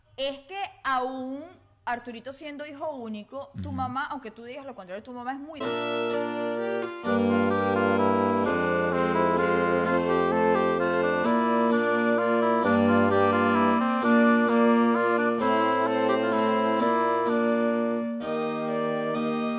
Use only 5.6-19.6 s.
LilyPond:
<<
  \new Staff \with { instrumentName = "Violin" } { \time 3/4 \key bes \lydian \tempo 4 = 129 e''4 d''4. r8 | bes'4 bes'2 | c''4 c''4 c''4 | c''4 c''4 c''4 |
d''4 d''4 d''4 | d''4 d''2 | d''4 d''4 d''4 | c''4 c''4 c''4 |
d''4 d''4. r8 | ees''4 d''4 ees''4 | }
  \new Staff \with { instrumentName = "Cor anglais" } { \time 3/4 \key bes \lydian bes'4 bes'4. r8 | d'8 f'8 g'8 f'8 e'4 | d'4 c'8 e'8 f'4 | f'8 g'8 a'8 g'8 f'8 d'8 |
e'4 d'4 f'8 e'8 | d'8 f'8 g'8 f'8 e'8 c'8 | d'4 bes4 f'8 d'8 | e'4 a'8 g'16 f'16 e'4 |
e'4 d'4. r8 | g'2 g'4 | }
  \new Staff \with { instrumentName = "Harpsichord" } { \time 3/4 \key bes \lydian <d' bes'>4 <d' bes'>2 | <bes d'>2. | <aes c'>2 <aes c'>4 | <a c'>2. |
<bes d'>4 <bes d'>2 | <bes d'>2. | <bes d'>4 <bes d'>2 | <a c'>2 <a c'>4 |
<bes d'>4 <bes d'>2 | <bes ees'>2 <bes ees'>4 | }
  \new Staff \with { instrumentName = "Harpsichord" } { \clef bass \time 3/4 \key bes \lydian bes,2~ bes,8 r8 | g,2. | f,2.~ | f,2. |
bes,2. | g,2~ g,8 r8 | bes,2. | a,2. |
bes,2~ bes,8 r8 | ees2. | }
  \new Staff \with { instrumentName = "Viola" } { \time 3/4 \key bes \lydian d'4 d'4 g'8 f'8 | bes4 bes2 | aes4 aes4 aes4 | a4 a4 a4 |
bes4 bes4 bes4 | bes4 bes2 | bes4 bes4 bes4 | c'4 c'4 c'4 |
bes4 bes4. r8 | bes2 bes4 | }
  \new Staff \with { instrumentName = "Bassoon" } { \clef bass \time 3/4 \key bes \lydian bes,2~ bes,8 r8 | g,2. | f,2.~ | f,2. |
bes,2. | g,2~ g,8 r8 | bes,2. | a,2. |
bes,2~ bes,8 r8 | ees2. | }
>>